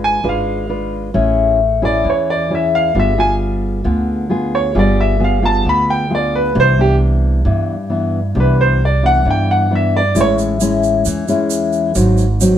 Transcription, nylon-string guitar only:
0.00 0.22 G#3 medium
0.00 0.20 D4 medium
0.00 0.20 F4 medium
0.00 0.21 B4 medium
0.24 1.12 G#3 medium
0.24 0.65 D4 medium
0.24 0.65 F4 medium
0.24 0.66 B4 medium
0.69 1.11 D4 soft
0.69 1.11 F4 medium
0.69 1.11 B4 medium
1.14 2.02 A3 medium
1.14 1.59 C#4 medium
1.14 1.59 E4 medium
1.14 1.59 G#4 medium
1.82 2.46 C#4 medium
1.82 2.46 E4 medium
1.82 2.46 G#4 medium
2.05 2.92 E3 soft
2.50 2.93 C#4 soft
2.50 2.93 E4 medium
2.50 2.94 G#4 medium
2.95 3.83 G3 medium
2.95 3.14 B3 medium
2.95 3.14 F4 medium
2.95 3.14 G#4 medium
3.17 3.81 B3 soft
3.17 3.81 F4 medium
3.17 3.82 G#4 medium
3.84 4.73 D3 medium
3.84 4.26 B3 medium
3.84 4.26 F4 soft
3.84 4.27 G#4 soft
4.30 4.71 B3 soft
4.30 4.71 F4 medium
4.30 4.72 G#4 medium
4.75 5.63 G3 medium
4.75 5.16 B3 medium
4.75 5.17 F4 medium
4.75 5.17 G#4 medium
5.20 5.39 B3 medium
5.20 5.39 F4 medium
5.20 5.39 G#4 medium
5.42 6.07 B3 medium
5.42 6.07 F4 medium
5.42 6.07 G#4 medium
5.65 6.53 D3 soft
6.10 6.53 B3 medium
6.10 6.54 F4 medium
6.10 6.54 G#4 medium
6.55 7.43 C3 medium
6.55 6.74 E3 medium
6.55 6.74 B3 medium
6.55 6.74 D4 medium
6.78 7.42 E3 soft
6.78 7.42 B3 medium
6.78 7.42 D4 medium
7.45 8.33 G2 medium
7.45 7.74 E3 soft
7.45 7.74 B3 soft
7.45 7.75 D4 medium
7.90 8.19 E3 soft
7.90 8.19 B3 medium
7.90 8.19 D4 medium
8.35 9.23 C3 medium
8.35 8.80 E3 medium
8.35 8.80 B3 medium
8.35 8.81 D4 medium
9.03 9.22 E3 medium
9.03 9.22 B3 medium
9.03 9.22 D4 medium
9.26 10.13 G2 soft
9.26 9.67 E3 medium
9.26 9.67 B3 soft
9.26 9.67 D4 medium
9.70 10.01 E3 medium
9.70 10.01 B3 soft
9.70 10.01 D4 medium
10.15 11.03 A2 medium
10.15 10.57 G#3 medium
10.15 10.57 C#4 soft
10.15 10.57 E4 medium
10.61 11.25 G#3 medium
10.61 11.25 C#4 medium
10.61 11.25 E4 medium
11.06 11.93 E3 soft
11.28 11.94 G#3 medium
11.28 11.94 C#4 medium
11.28 11.94 E4 medium
11.95 12.57 G#2 medium
11.95 12.24 F#3 medium
11.95 12.25 C4 medium
11.95 12.25 D#4 medium
12.41 12.57 F#3 medium
12.41 12.57 C4 medium
12.41 12.57 D#4 soft

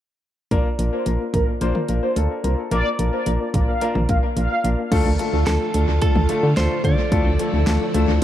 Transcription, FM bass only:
0.51 0.62 A#1 loud
0.79 0.90 A#1 loud
1.06 1.18 A#1 loud
1.34 1.45 A#1 medium
1.61 1.73 A#1 loud
1.89 2.00 A#1 loud
2.16 2.28 D2 loud
2.44 2.55 C2 medium
2.71 2.83 A#1 loud
2.99 3.10 A#1 loud
3.27 3.38 A#1 loud
3.54 3.65 A#1 medium
3.95 4.07 A#1 loud
4.09 4.20 A#1 loud
4.37 4.48 A#1 loud
4.64 4.75 A#1 loud
4.92 5.03 D2 loud
5.06 5.17 D2 loud
5.33 5.44 D2 loud
5.47 5.58 D2 loud
5.74 5.86 D2 loud
5.88 5.99 D2 loud
6.16 6.27 D2 loud
6.43 6.54 D3 loud
6.57 6.68 D2 loud
6.84 6.95 D3 loud
7.12 7.23 D2 loud
7.26 7.37 D2 medium
7.53 7.64 D2 loud
7.67 7.78 D2 loud
7.94 8.06 D2 loud
8.08 8.19 D2 medium

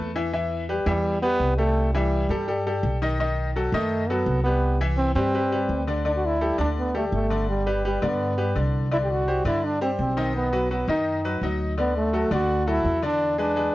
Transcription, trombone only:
0.87 1.20 G3 medium
1.22 1.56 B3 loud
1.58 1.91 A3 loud
1.94 2.62 G3 medium
3.73 4.11 A3 medium
4.09 4.43 B3 loud
4.44 4.77 B3 loud
4.97 5.14 C4 loud
5.15 5.83 C4 loud
6.07 6.12 D4 medium
6.17 6.27 F#4 medium
6.25 6.60 E4 loud
6.61 6.68 D4 medium
6.79 6.95 B3 medium
6.97 7.05 A3 medium
7.14 7.47 A3 medium
7.49 7.82 G3 medium
7.85 8.02 G3 medium
8.03 8.53 B3 medium
8.93 8.98 E4 loud
9.04 9.12 G4 medium
9.11 9.46 F#4 loud
9.47 9.66 E4 loud
9.65 9.82 D4 medium
9.82 9.90 C4 medium
10.00 10.33 C4 medium
10.36 10.69 B3 medium
10.71 10.88 B3 medium
10.90 11.39 D#4 medium
11.80 11.96 B3 medium
11.97 12.30 A3 medium
12.33 12.71 F#4 loud
12.69 13.04 E4 loud
13.05 13.38 D4 loud
13.40 13.74 D4 loud

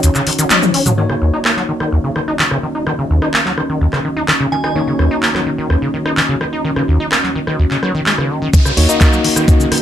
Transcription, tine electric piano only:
0.98 4.73 A#3 medium
0.98 4.73 D#4 medium
0.98 4.73 F#4 medium
0.98 4.73 C#5 medium
4.76 8.51 A#3 medium
4.76 8.51 D#4 medium
4.76 8.51 F#4 medium
4.76 8.51 C#5 medium
8.77 8.87 A#3 medium
8.77 8.87 D#4 medium
8.77 8.87 F#4 medium
8.77 8.87 C#5 medium
8.89 9.82 A#3 medium
8.89 9.82 D#4 medium
8.89 9.82 F#4 medium
8.89 9.82 D#5 loud

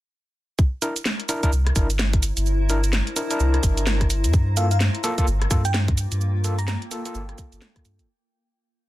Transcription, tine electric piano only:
0.82 0.93 D4 medium
0.82 0.93 E4 medium
0.82 0.93 A#4 loud
1.29 1.40 D4 loud
1.29 1.40 E4 medium
1.29 1.40 A#4 loud
1.43 1.50 D4 medium
1.43 1.50 E4 medium
1.43 1.50 A#4 loud
1.76 1.87 D4 medium
1.76 1.87 E4 medium
1.76 1.87 A#4 medium
2.70 2.81 D4 medium
2.70 2.81 E4 medium
2.70 2.81 A#4 loud
3.16 3.28 D4 medium
3.16 3.29 E4 medium
3.16 3.28 A#4 medium
3.31 4.09 D4 medium
3.31 4.09 E4 medium
3.31 4.09 A#4 medium
4.57 4.68 A#3 medium
4.57 4.68 F4 medium
4.57 4.68 A4 loud
5.04 5.15 A#3 loud
5.04 5.15 F4 medium
5.04 5.15 A4 loud
5.18 5.25 A#3 medium
5.18 5.25 F4 medium
5.18 5.25 A4 loud
5.51 5.62 A#3 medium
5.51 5.62 F4 medium
5.51 5.62 A4 loud
6.44 6.56 A#3 medium
6.44 6.56 F4 medium
6.44 6.56 A4 medium
6.91 7.03 A#3 medium
6.91 7.03 F4 medium
6.91 7.03 A4 medium
7.06 8.07 A#3 medium
7.06 8.07 F4 medium
7.06 8.07 A4 medium

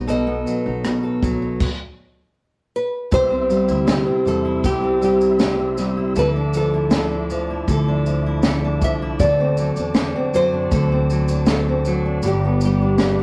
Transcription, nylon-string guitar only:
0.10 2.33 D#5 loud
2.76 3.13 B4 medium
3.14 4.28 C5 loud
4.28 4.65 A4 medium
4.66 5.03 G4 medium
5.05 5.41 G4 medium
5.42 6.18 G4 medium
6.19 6.29 B4 loud
6.57 6.94 A4 medium
6.95 8.04 A4 medium
8.84 8.94 E5 loud
9.20 9.92 D5 medium
10.36 11.50 C5 loud
11.50 12.27 A4 medium
12.27 12.61 G4 medium
12.65 13.22 G4 medium

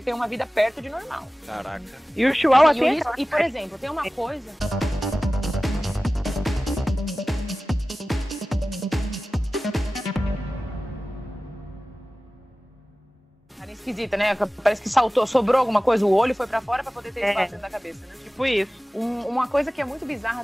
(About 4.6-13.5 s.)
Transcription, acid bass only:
4.61 4.66 G#3 medium
4.71 4.79 G3 medium
4.82 4.87 G3 medium
5.02 5.10 D4 medium
5.12 5.15 G#3 medium
5.23 5.30 G3 loud
5.33 5.45 G3 medium
5.43 5.51 F3 loud
5.53 5.59 G3 medium
5.64 5.86 G#3 medium
5.84 5.89 F3 loud
6.05 6.08 B3 medium
6.25 6.31 G#3 medium
6.36 6.43 G3 medium
6.46 6.51 G3 medium
6.66 6.74 D4 medium
6.77 6.80 G#3 medium
6.87 6.95 G3 loud
6.97 7.09 G3 medium
7.08 7.15 F3 loud
7.18 7.23 G3 medium
7.28 7.50 G#3 medium
7.49 7.54 F3 loud
7.69 7.72 B3 medium
7.90 7.95 G#3 medium
8.00 8.08 G3 medium
8.10 8.15 G3 medium
8.31 8.39 D4 medium
8.41 8.44 G#3 medium
8.51 8.59 G3 loud
8.62 8.73 G3 medium
8.72 8.80 F3 loud
8.82 8.87 G3 medium
8.93 9.15 G#3 medium
9.13 9.18 F3 loud
9.34 9.37 B3 medium
9.54 9.57 G4 loud
9.64 9.70 G#3 loud
9.75 9.78 G4 medium
9.95 10.00 B3 medium
10.05 10.11 G3 loud
10.16 10.35 G3 medium

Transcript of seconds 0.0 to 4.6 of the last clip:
tem uma vida perto de normal. Caraca. E o chihuahua E, tem aquela e, por exemplo, tem uma coisa